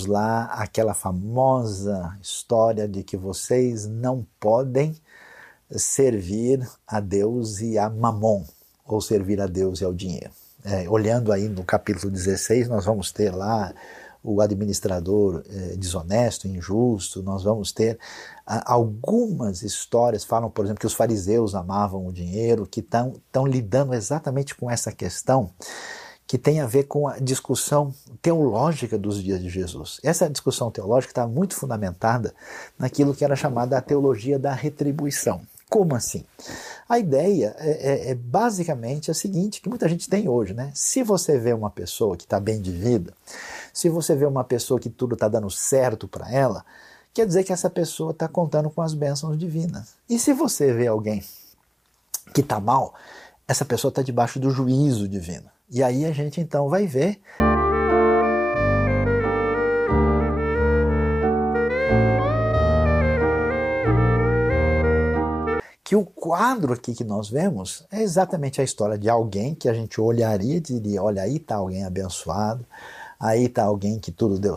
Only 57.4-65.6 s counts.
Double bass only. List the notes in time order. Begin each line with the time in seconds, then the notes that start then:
Already playing: D2
58.56 G1
59.89 D2
60.56 D2
61.88 A1
62.54 D#2
63.85 A#1
64.49 D#2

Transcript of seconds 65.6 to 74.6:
que o quadro aqui que nós vemos é exatamente a história de alguém que a gente olharia e diria: olha, aí está alguém abençoado, aí está alguém que tudo deu